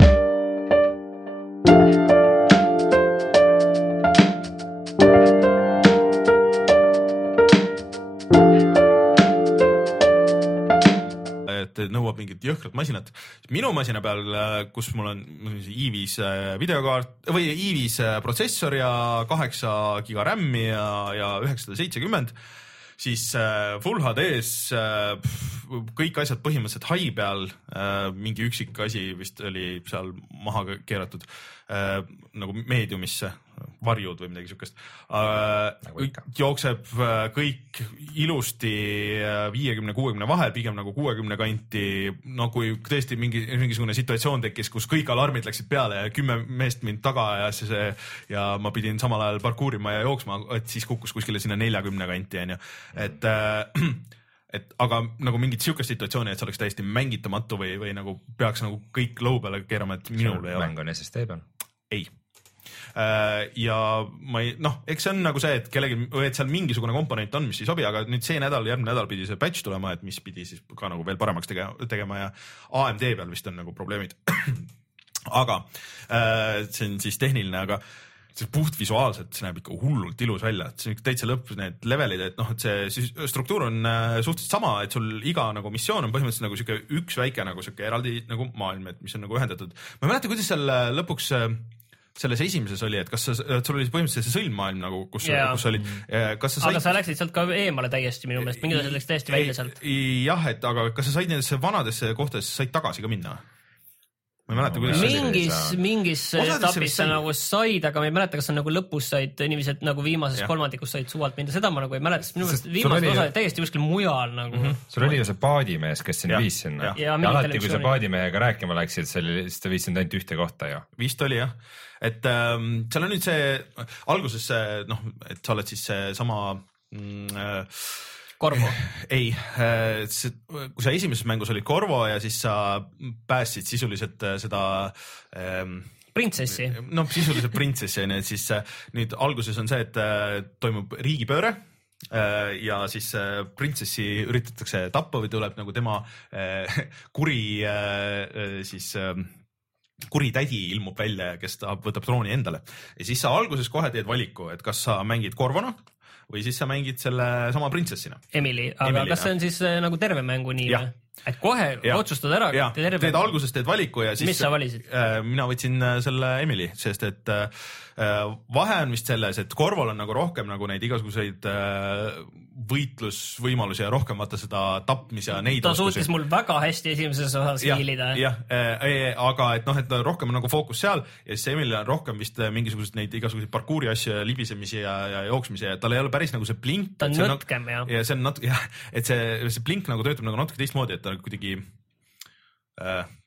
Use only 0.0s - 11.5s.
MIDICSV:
0, 0, Header, 1, 4, 480
1, 0, Start_track
1, 0, Tempo, 833333
1, 961, Time_signature, 4, 2, 24, 8
1, 6609, End_track
2, 0, Start_track
2, 0, Title_t, "Felt piano"
2, 0, Program_c, 0, 0
2, 8, Note_on_c, 0, 74, 77
2, 379, Note_off_c, 0, 74, 0
2, 408, Note_on_c, 0, 74, 73
2, 478, Note_off_c, 0, 74, 0
2, 969, Note_on_c, 0, 77, 98
2, 1182, Note_off_c, 0, 77, 0
2, 1207, Note_on_c, 0, 74, 77
2, 1421, Note_off_c, 0, 74, 0
2, 1448, Note_on_c, 0, 77, 79
2, 1662, Note_off_c, 0, 77, 0
2, 1683, Note_on_c, 0, 72, 79
2, 1899, Note_off_c, 0, 72, 0
2, 1925, Note_on_c, 0, 74, 82
2, 2298, Note_off_c, 0, 74, 0
2, 2328, Note_on_c, 0, 77, 73
2, 2541, Note_off_c, 0, 77, 0
2, 2889, Note_on_c, 0, 74, 98
2, 3102, Note_off_c, 0, 74, 0
2, 3128, Note_on_c, 0, 72, 84
2, 3341, Note_off_c, 0, 72, 0
2, 3368, Note_on_c, 0, 70, 79
2, 3582, Note_off_c, 0, 70, 0
2, 3615, Note_on_c, 0, 70, 87
2, 3825, Note_off_c, 0, 70, 0
2, 3851, Note_on_c, 0, 74, 81
2, 4221, Note_off_c, 0, 74, 0
2, 4250, Note_on_c, 0, 70, 77
2, 4462, Note_off_c, 0, 70, 0
2, 4806, Note_on_c, 0, 77, 90
2, 5021, Note_off_c, 0, 77, 0
2, 5045, Note_on_c, 0, 74, 79
2, 5260, Note_off_c, 0, 74, 0
2, 5288, Note_on_c, 0, 77, 80
2, 5502, Note_off_c, 0, 77, 0
2, 5531, Note_on_c, 0, 72, 84
2, 5743, Note_off_c, 0, 72, 0
2, 5764, Note_on_c, 0, 74, 83
2, 6137, Note_off_c, 0, 74, 0
2, 6162, Note_on_c, 0, 77, 77
2, 6377, Note_off_c, 0, 77, 0
2, 6609, End_track
3, 0, Start_track
3, 0, Title_t, "Upright piano"
3, 0, Program_c, 1, 0
3, 0, Control_c, 1, 64, 127
3, 0, Note_on_c, 1, 55, 65
3, 0, Note_on_c, 1, 62, 59
3, 0, Note_on_c, 1, 67, 55
3, 0, Note_on_c, 1, 70, 61
3, 0, Note_on_c, 1, 77, 73
3, 8, Control_c, 1, 64, 0
3, 934, Note_off_c, 1, 55, 0
3, 941, Note_off_c, 1, 62, 0
3, 946, Note_off_c, 1, 67, 0
3, 949, Note_on_c, 1, 53, 60
3, 953, Note_off_c, 1, 70, 0
3, 959, Note_off_c, 1, 77, 0
3, 962, Note_on_c, 1, 62, 54
3, 975, Note_on_c, 1, 67, 58
3, 986, Note_on_c, 1, 69, 60
3, 999, Note_on_c, 1, 76, 55
3, 1029, Note_off_c, 1, 76, 0
3, 1035, Note_on_c, 1, 77, 71
3, 1059, Control_c, 1, 64, 127
3, 2852, Note_off_c, 1, 53, 0
3, 2859, Note_off_c, 1, 62, 0
3, 2865, Note_off_c, 1, 67, 0
3, 2871, Note_off_c, 1, 69, 0
3, 2873, Note_on_c, 1, 55, 59
3, 2885, Note_on_c, 1, 62, 60
3, 2889, Control_c, 1, 64, 0
3, 2895, Note_off_c, 1, 77, 0
3, 2897, Note_on_c, 1, 67, 59
3, 2910, Note_on_c, 1, 70, 58
3, 2921, Note_on_c, 1, 76, 55
3, 2951, Note_off_c, 1, 76, 0
3, 2958, Note_on_c, 1, 77, 71
3, 2986, Control_c, 1, 64, 127
3, 4774, Note_off_c, 1, 55, 0
3, 4781, Note_off_c, 1, 62, 0
3, 4785, Note_on_c, 1, 53, 66
3, 4786, Note_off_c, 1, 67, 0
3, 4793, Note_off_c, 1, 70, 0
3, 4797, Note_on_c, 1, 62, 59
3, 4809, Note_on_c, 1, 67, 57
3, 4810, Control_c, 1, 64, 0
3, 4817, Note_off_c, 1, 77, 0
3, 4821, Note_on_c, 1, 69, 61
3, 4834, Note_on_c, 1, 77, 67
3, 4896, Control_c, 1, 64, 127
3, 6609, Note_off_c, 1, 53, 0
3, 6609, Note_off_c, 1, 62, 0
3, 6609, Note_off_c, 1, 67, 0
3, 6609, Note_off_c, 1, 69, 0
3, 6609, Note_off_c, 1, 77, 0
3, 6609, End_track
4, 0, Start_track
4, 0, Title_t, "Drums"
4, 0, Note_on_c, 9, 36, 97
4, 10, Note_on_c, 9, 38, 82
4, 57, Note_off_c, 9, 36, 0
4, 67, Note_off_c, 9, 38, 0
4, 960, Note_on_c, 9, 42, 62
4, 960, Note_on_c, 9, 82, 62
4, 1018, Note_off_c, 9, 42, 0
4, 1018, Note_off_c, 9, 82, 0
4, 1108, Note_on_c, 9, 82, 37
4, 1165, Note_off_c, 9, 82, 0
4, 1201, Note_on_c, 9, 82, 46
4, 1259, Note_off_c, 9, 82, 0
4, 1440, Note_on_c, 9, 42, 57
4, 1440, Note_on_c, 9, 82, 61
4, 1446, Note_on_c, 9, 26, 87
4, 1448, Note_on_c, 9, 38, 115
4, 1497, Note_off_c, 9, 42, 0
4, 1497, Note_off_c, 9, 82, 0
4, 1503, Note_off_c, 9, 26, 0
4, 1505, Note_off_c, 9, 38, 0
4, 1607, Note_on_c, 9, 82, 54
4, 1665, Note_off_c, 9, 82, 0
4, 1678, Note_on_c, 9, 82, 47
4, 1736, Note_off_c, 9, 82, 0
4, 1841, Note_on_c, 9, 82, 50
4, 1898, Note_off_c, 9, 82, 0
4, 1927, Note_on_c, 9, 42, 64
4, 1927, Note_on_c, 9, 82, 65
4, 1984, Note_off_c, 9, 42, 0
4, 1984, Note_off_c, 9, 82, 0
4, 2075, Note_on_c, 9, 82, 52
4, 2133, Note_off_c, 9, 82, 0
4, 2158, Note_on_c, 9, 82, 40
4, 2216, Note_off_c, 9, 82, 0
4, 2389, Note_on_c, 9, 42, 74
4, 2389, Note_on_c, 9, 82, 72
4, 2410, Note_on_c, 9, 26, 86
4, 2412, Note_on_c, 9, 38, 113
4, 2446, Note_off_c, 9, 42, 0
4, 2446, Note_off_c, 9, 82, 0
4, 2467, Note_off_c, 9, 26, 0
4, 2469, Note_off_c, 9, 38, 0
4, 2556, Note_on_c, 9, 82, 44
4, 2613, Note_off_c, 9, 82, 0
4, 2643, Note_on_c, 9, 82, 45
4, 2701, Note_off_c, 9, 82, 0
4, 2802, Note_on_c, 9, 82, 49
4, 2859, Note_off_c, 9, 82, 0
4, 2882, Note_on_c, 9, 42, 60
4, 2882, Note_on_c, 9, 82, 65
4, 2939, Note_off_c, 9, 42, 0
4, 2939, Note_off_c, 9, 82, 0
4, 3028, Note_on_c, 9, 82, 39
4, 3086, Note_off_c, 9, 82, 0
4, 3120, Note_on_c, 9, 82, 49
4, 3178, Note_off_c, 9, 82, 0
4, 3361, Note_on_c, 9, 42, 59
4, 3361, Note_on_c, 9, 82, 61
4, 3367, Note_on_c, 9, 26, 90
4, 3369, Note_on_c, 9, 38, 114
4, 3419, Note_off_c, 9, 42, 0
4, 3419, Note_off_c, 9, 82, 0
4, 3425, Note_off_c, 9, 26, 0
4, 3427, Note_off_c, 9, 38, 0
4, 3527, Note_on_c, 9, 82, 52
4, 3585, Note_off_c, 9, 82, 0
4, 3600, Note_on_c, 9, 82, 48
4, 3657, Note_off_c, 9, 82, 0
4, 3760, Note_on_c, 9, 82, 49
4, 3818, Note_off_c, 9, 82, 0
4, 3847, Note_on_c, 9, 42, 65
4, 3847, Note_on_c, 9, 82, 64
4, 3905, Note_off_c, 9, 42, 0
4, 3905, Note_off_c, 9, 82, 0
4, 3996, Note_on_c, 9, 82, 54
4, 4053, Note_off_c, 9, 82, 0
4, 4079, Note_on_c, 9, 82, 39
4, 4137, Note_off_c, 9, 82, 0
4, 4312, Note_on_c, 9, 42, 71
4, 4312, Note_on_c, 9, 82, 69
4, 4333, Note_on_c, 9, 26, 93
4, 4335, Note_on_c, 9, 38, 114
4, 4370, Note_off_c, 9, 42, 0
4, 4370, Note_off_c, 9, 82, 0
4, 4391, Note_off_c, 9, 26, 0
4, 4393, Note_off_c, 9, 38, 0
4, 4476, Note_on_c, 9, 82, 42
4, 4534, Note_off_c, 9, 82, 0
4, 4566, Note_on_c, 9, 82, 48
4, 4623, Note_off_c, 9, 82, 0
4, 4724, Note_on_c, 9, 82, 48
4, 4781, Note_off_c, 9, 82, 0
4, 4802, Note_on_c, 9, 42, 64
4, 4802, Note_on_c, 9, 82, 63
4, 4859, Note_off_c, 9, 42, 0
4, 4859, Note_off_c, 9, 82, 0
4, 4950, Note_on_c, 9, 82, 39
4, 5008, Note_off_c, 9, 82, 0
4, 5040, Note_on_c, 9, 82, 50
4, 5097, Note_off_c, 9, 82, 0
4, 5282, Note_on_c, 9, 42, 59
4, 5282, Note_on_c, 9, 82, 61
4, 5288, Note_on_c, 9, 26, 95
4, 5290, Note_on_c, 9, 38, 108
4, 5340, Note_off_c, 9, 42, 0
4, 5340, Note_off_c, 9, 82, 0
4, 5346, Note_off_c, 9, 26, 0
4, 5348, Note_off_c, 9, 38, 0
4, 5448, Note_on_c, 9, 82, 54
4, 5505, Note_off_c, 9, 82, 0
4, 5518, Note_on_c, 9, 82, 48
4, 5576, Note_off_c, 9, 82, 0
4, 5680, Note_on_c, 9, 82, 46
4, 5737, Note_off_c, 9, 82, 0
4, 5765, Note_on_c, 9, 42, 63
4, 5765, Note_on_c, 9, 82, 67
4, 5823, Note_off_c, 9, 42, 0
4, 5823, Note_off_c, 9, 82, 0
4, 5916, Note_on_c, 9, 82, 54
4, 5974, Note_off_c, 9, 82, 0
4, 5999, Note_on_c, 9, 82, 42
4, 6057, Note_off_c, 9, 82, 0
4, 6229, Note_on_c, 9, 42, 69
4, 6229, Note_on_c, 9, 82, 72
4, 6250, Note_on_c, 9, 26, 89
4, 6252, Note_on_c, 9, 38, 112
4, 6287, Note_off_c, 9, 42, 0
4, 6287, Note_off_c, 9, 82, 0
4, 6308, Note_off_c, 9, 26, 0
4, 6310, Note_off_c, 9, 38, 0
4, 6394, Note_on_c, 9, 82, 42
4, 6451, Note_off_c, 9, 82, 0
4, 6484, Note_on_c, 9, 82, 48
4, 6541, Note_off_c, 9, 82, 0
4, 6609, End_track
0, 0, End_of_file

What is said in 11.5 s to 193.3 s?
et nõuab mingit jõhkrat masinat. minu masina peal, kus mul on i5 äh, videokaart või i5 äh, protsessor ja kaheksa giga RAM-i ja, ja üheksasada seitsekümmend siis äh, Full HD-s äh, kõik asjad põhimõtteliselt hai peal äh,, mingi üksik asi vist oli seal maha keeratud äh, nagu meediumisse, varjud või midagi siukest äh,. Nagu jookseb äh, kõik ilusti äh, viiekümne, kuuekümne vahel, pigem nagu kuuekümne kanti. no kui tõesti mingi, mingisugune situatsioon tekkis, kus kõik alarmid läksid peale ja kümme meest mind taga ajas ja see ja ma pidin samal ajal parkuurima ja jooksma, et siis kukkus kuskile sinna neljakümne kanti onju, et äh, et aga nagu mingit sihukest situatsiooni, et see oleks täiesti mängitamatu või, või nagu peaks nagu kõik lõu peale keerama, et minul ei ole. mäng on SSD peal? Ei Äh, ja ma ei, noh, eks see on nagu see, et kellelgi, et seal mingisugune komponent on, mis ei sobi, aga nüüd see nädal, järgmine nädal pidi see patch tulema, et mis pidi siis ka nagu veel paremaks tegema, tegema ja AMD peal vist on nagu probleemid. aga äh, see on siis tehniline, aga see puhtvisuaalselt, see näeb ikka hullult ilus välja, et see on täitsa lõpp, need levelid, et noh, et see struktuur on äh, suhteliselt sama, et sul iga nagu missioon on põhimõtteliselt nagu sihuke üks väike nagu sihuke eraldi nagu maailm, et mis on nagu ühendatud. ma ei mäleta, kuidas seal lõpuks äh, selles esimeses oli, et kas sa, sul oli põhimõtteliselt see sõlmmaailm nagu, kus yeah., kus olid, eh, kas sa said. aga sa läksid sealt ka eemale täiesti minu meelest, mingid asjad läksid täiesti välja sealt. jah, et aga kas sa said nendesse vanadesse kohtadesse, said tagasi ka minna? ma ei mäleta, kuidas mingis, mingis etapis sa nagu said, aga ma ei mäleta, kas sa nagu lõpus said, inimesed nagu viimases ja. kolmandikus said suvalt minna, seda ma nagu ei mäleta, sest minu meelest viimased osad olid täiesti kuskil mujal nagu mm. -hmm. sul oli ju see paadimees, kes sind viis sinna ja, ja, ja alati, kui sa paadimehega rääkima läksid, siis ta viis sind ainult ühte kohta ju. vist oli jah, et ähm, seal on nüüd see, alguses see noh, et sa oled siis seesama mm, äh, Korvo? ei, äh, kui sa esimeses mängus olid Korvo ja siis sa päästsid sisuliselt äh, seda ähm, printsessi. noh, sisuliselt printsessi on ju, et siis äh, nüüd alguses on see, et toimub riigipööre ja siis printsessi üritatakse tappa või tuleb nagu tema kuri siis kuri tädi ilmub välja, kes tahab, võtab trooni endale ja siis sa alguses kohe teed valiku, et kas sa mängid Korvona või siis sa mängid selle sama printsessina. Emily, aga Emily, kas see on siis äh, nagu terve mängu nii või? Et kohe ja. otsustad ära. teed alguses teed valiku ja siis. mis sa valisid äh,? mina võtsin äh, selle Emily, sest et äh, äh, vahe on vist selles, et Corval on nagu rohkem nagu neid igasuguseid äh, võitlusvõimalusi ja rohkem vaata seda tapmis ja neid. ta oskusi. suutis mul väga hästi esimeses osas hiilida. jah äh,, aga et noh, et rohkem on nagu fookus seal ja siis Emilil on rohkem vist mingisuguseid neid igasuguseid parkuuri asju ja libisemisi ja, ja jooksmisi ja tal ei ole päris nagu see blink. ta on nõtkem jah. ja see on natuke jah, et see, see blink nagu töötab nagu natuke teistmoodi, et ta kuidagi äh,,